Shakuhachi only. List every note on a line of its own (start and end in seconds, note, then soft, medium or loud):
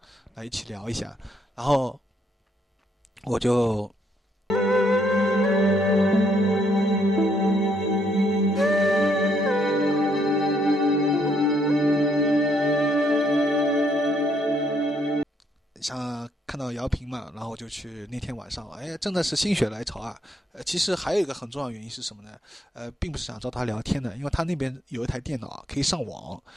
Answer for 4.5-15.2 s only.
4.55 5.00 B4 medium
4.99 5.46 C5 medium
5.45 6.34 D5 medium
8.57 9.48 D5 loud
9.46 9.93 B4 medium
9.46 9.51 C5 medium
9.91 11.27 G4 medium
11.26 11.72 A4 medium
11.26 11.31 B4 medium
11.70 14.84 D5 medium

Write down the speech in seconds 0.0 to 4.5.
来一起聊一下。然后我就。